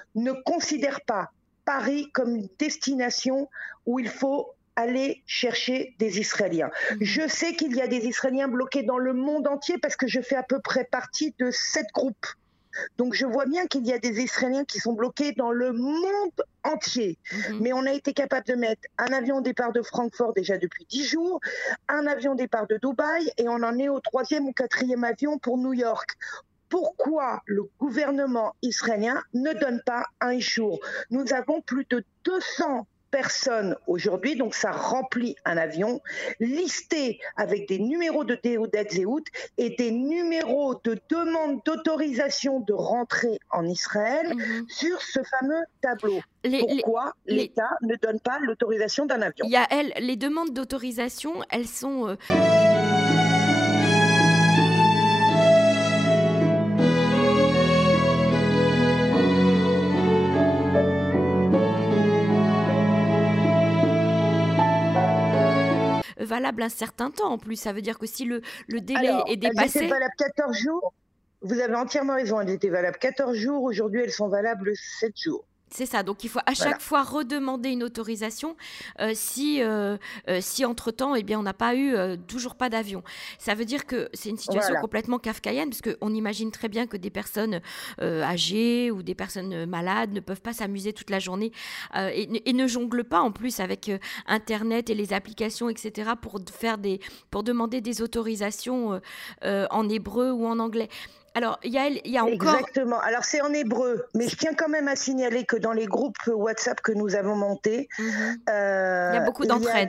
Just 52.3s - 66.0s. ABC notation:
X:1
M:3/4
L:1/16
Q:1/4=80
K:A
V:1 name="Violin section"
e2 f6 g4 | a4 e6 z2 | B2 c6 B4 | B4 A4 z4 |
A2 G2 F2 E6- | E8 c2 A2 |]
V:2 name="Cello"
E4 C2 D2 E4 | F2 E2 C4 F2 E2 | G4 F2 E2 G4 | F4 F2 G2 A2 B2 |
G,12 | A,12 |]
V:3 name="Felt piano"
z12 | z12 | z12 | z6 e2 d4 |
c12 | e4 a2 f2 e4 |]
V:4 name="Felt piano" clef=bass
A,,2 G,2 E,2 E2 G,2 E,2 | A,,2 G,2 E,2 E2 G,2 E,2 | E,,2 G,2 B,,2 E2 G,2 B,,2 | F,,2 A,2 F,2 D2 A,2 F,2 |
A,,2 G,2 E2 c2 G2 E2 | A,,2 G2 E2 c2 G2 E2 |]
V:5 name="Viola"
E, G, A, C A, G, E, G, A, C A, G, | E, G, A, C A, G, E, G, A, C A, G, | E, G, B, D B, G, E, G, B, D B, G, | D, F, A, D A, F, D, F, A, D A, F, |
E12- | E8 C4 |]
V:6 name="Double bass" clef=bass
A,,,12- | A,,,12 | E,,,12 | F,,,12 |
A,,,12- | A,,,12 |]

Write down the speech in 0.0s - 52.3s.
ne considère pas Paris comme une destination où il faut aller chercher des Israéliens. Mhm. Je sais qu'il y a des Israéliens bloqués dans le monde entier parce que je fais à peu près partie de sept groupes Donc je vois bien qu'il y a des Israéliens qui sont bloqués dans le monde entier. Mhm. Mais on a été capable de mettre un avion au départ de Francfort déjà depuis dix jours, un avion au départ de Dubaï, et on en est au troisième ou quatrième avion pour New York pourquoi le gouvernement israélien ne donne pas un jour. Nous avons plus de 200 personnes aujourd'hui, donc ça remplit un avion, listé avec des numéros de Zéhout et des numéros de demande d'autorisation de rentrer en Israël mhm. sur ce fameux tableau. Pourquoi l'État ne donne pas l'autorisation d'un avion? Il y a elle, les demandes d'autorisation, elles sont euh,